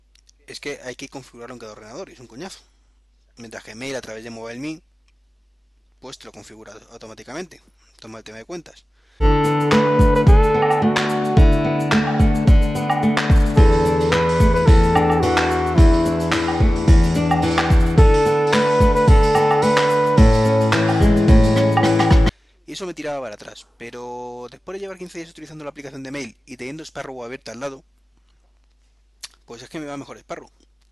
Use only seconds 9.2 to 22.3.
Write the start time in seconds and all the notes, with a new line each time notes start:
Already playing: D3 A3 D4 A4
9.44 B3, shaker
9.60 shaker
9.72 A3 B4, clap, shaker
9.99 A3, kick, shaker
10.16 B4, shaker
10.27 D3 A4, kick, shaker
10.43 shaker
10.54 B3
10.62 low woodblock
10.70 low woodblock, shaker
10.82 A3 F#4
10.97 clap, shaker
11.10 shaker
11.25 shaker
11.37 D3 E4, kick, shaker
11.52 shaker
11.65 B3
11.80 shaker
11.92 A3, clap, shaker
12.07 low woodblock
12.19 A3, kick, shaker
12.35 shaker
12.47 D3, kick, shaker
12.62 shaker
12.75 B3, shaker
12.90 low woodblock, shaker
13.03 A3, shaker
13.18 clap, shaker
13.30 kick, shaker
13.36 shaker
13.40 shaker
13.46 shaker
13.49 shaker
13.54 A4, kick, shaker
13.58 E2, open hi-hat, shaker
13.72 open hi-hat
13.85 D4, shaker
14.00 open hi-hat, shaker
14.11 E3 B4, clap, shaker
14.29 open hi-hat
14.40 A3, kick, shaker
14.54 B4, open hi-hat, shaker
14.66 E2 A4, kick, open hi-hat, shaker
14.83 open hi-hat, shaker
14.95 D4, low woodblock, shaker
15.10 low woodblock, shaker
15.21 E3 F#4, open hi-hat, shaker
15.38 clap, open hi-hat
15.51 shaker
15.67 shaker
15.75 E2 E4, kick, open hi-hat, shaker
15.94 open hi-hat
16.05 D4, shaker
16.20 open hi-hat, shaker
16.32 E3, clap, open hi-hat, shaker
16.48 low woodblock
16.60 A3, kick
16.76 open hi-hat
16.88 E2, kick, open hi-hat, shaker
17.03 open hi-hat, shaker
17.15 D4, shaker
17.31 low woodblock, shaker
17.42 E3, open hi-hat, shaker
17.50 open hi-hat
17.58 clap, low woodblock
17.70 kick, shaker
17.80 shaker
17.86 shaker
17.89 shaker
17.98 D3 A4, kick, open hi-hat, shaker
18.14 open hi-hat
18.25 B3, shaker
18.47 open hi-hat
18.53 A3 B4, clap, open hi-hat, shaker
18.69 open hi-hat
18.71 open hi-hat
18.74 open hi-hat
18.76 open hi-hat
18.78 A3, kick, open hi-hat, shaker
18.95 B4, open hi-hat, shaker
19.07 D3 A4, kick, open hi-hat, shaker
19.23 open hi-hat, shaker
19.35 B3, low woodblock, shaker
19.51 low woodblock, shaker
19.62 A3 B4, open hi-hat, shaker
19.77 clap, open hi-hat
19.90 shaker
20.06 shaker
20.17 A2 A4, kick, open hi-hat, shaker
20.33 open hi-hat, shaker
20.45 C#4, shaker
20.61 open hi-hat, shaker
20.72 E3, clap, open hi-hat, shaker
20.88 open hi-hat, low woodblock, shaker
21.00 G#3, kick, shaker
21.16 open hi-hat, shaker
21.28 A2, kick, open hi-hat, shaker
21.43 open hi-hat, shaker
21.55 C#4, cross-stick, shaker
21.72 shaker
21.77 low woodblock
21.83 E3, cross-stick, open hi-hat, shaker
21.99 cross-stick, open hi-hat, low woodblock, shaker
22.11 kick, cross-stick, shaker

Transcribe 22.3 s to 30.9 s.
Y eso me tiraba para atrás. Pero después de llevar 15 días utilizando la aplicación de mail y teniendo Sparrow abierta al lado, pues es que me va mejor Sparrow.